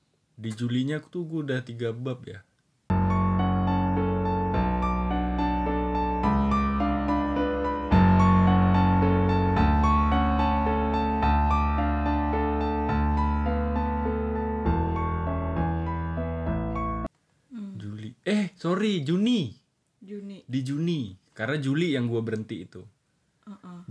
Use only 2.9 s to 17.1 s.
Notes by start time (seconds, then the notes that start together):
Already playing: F#1 F#2 A5
3.10 C#6
3.39 C#4 F#5
3.67 C#4 A5
3.96 C#4 A4
4.25 A5
4.54 B1 A5
4.82 D6
5.10 D4 F#5
5.38 D4 A5
5.66 D4 A4
5.95 A5
6.23 C#2 B5
6.51 D6
6.80 D4 F5
7.08 D4 B5
7.36 D4 B4
7.64 B5
7.91 F#1 F#2 A5
8.19 C#6
8.47 C#4 F#5
8.74 C#4 A5
9.02 C#4 A4
9.29 A5
9.56 D2 A5
9.84 C#6
10.11 C#4 F#5
10.39 C#4 A5
10.66 C#4 A4
10.94 A5
11.22 D2 A5
11.51 D6
11.78 D4 F5
12.06 D4 A5
12.33 D4 A4
12.61 A5
12.89 D2 A5
13.17 B5
13.46 B3 F5
13.75 B3 A5
14.05 B3 A4
14.35 A5
14.65 E1 E2 A5
14.96 C#6
15.27 C#4 E5
15.56 E2 G#5
15.86 B5
16.17 B3 E5
16.46 A1 E5
16.75 C#6